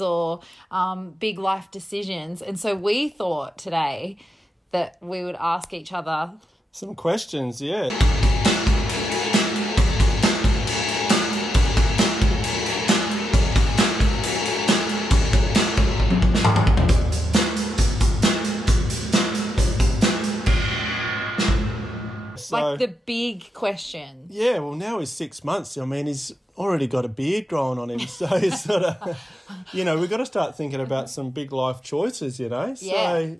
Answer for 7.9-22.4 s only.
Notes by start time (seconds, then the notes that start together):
8.00 kick, crash
8.23 kick, crash
8.45 snare, crash
8.67 kick, crash
8.89 crash
9.11 crash
9.33 snare, crash
9.56 crash
9.77 kick, crash
10.00 kick, crash
10.22 snare, crash
10.44 kick, crash
10.67 crash
10.88 crash
11.09 snare, crash
11.33 crash
11.54 kick, crash
11.77 kick, crash
11.98 snare, crash
12.21 kick, crash
12.44 crash
12.66 crash
12.88 snare, crash
13.11 crash
13.34 kick, crash
13.56 kick, crash
13.77 snare, crash
14.00 kick, crash
14.23 crash
14.45 crash
14.68 snare, crash
14.89 crash
15.11 kick, crash
15.33 kick, crash
15.55 snare, crash
15.77 kick, crash
16.00 kick
16.10 high tom
16.22 kick
16.35 snare
16.45 mid tom
16.56 mid tom
16.67 kick
16.77 floor tom
16.89 kick, closed hi-hat
17.12 closed hi-hat
17.34 snare, closed hi-hat
17.57 closed hi-hat
17.78 kick, closed hi-hat
18.01 kick, closed hi-hat
18.22 snare, closed hi-hat
18.44 closed hi-hat
18.67 kick, closed hi-hat
18.90 closed hi-hat
19.12 snare, closed hi-hat
19.35 closed hi-hat
19.58 kick, closed hi-hat
19.80 kick, closed hi-hat
20.01 snare, closed hi-hat
20.24 closed hi-hat
20.46 kick, crash
21.38 snare
21.48 kick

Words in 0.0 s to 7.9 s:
or um, big life decisions. And so we thought today that we would ask each other Some questions, yeah.